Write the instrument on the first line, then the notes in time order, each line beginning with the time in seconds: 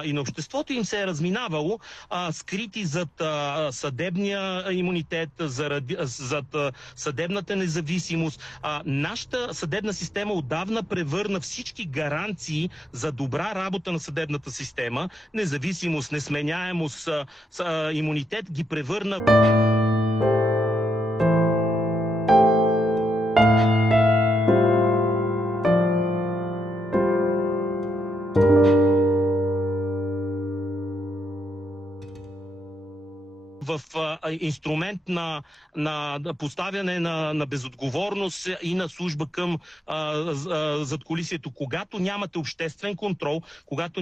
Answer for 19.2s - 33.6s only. grand piano
19.27 A2 D5
20.21 A3 G4 C5
21.20 E3 C5
22.29 A3 G4 C5 G5
23.37 A2 F5
23.91 E5
24.47 G3 F4 C5
25.65 F3 D5
26.93 G3 F4 C5
28.36 G2 A#4
28.42 G3
28.49 D4
28.56 D5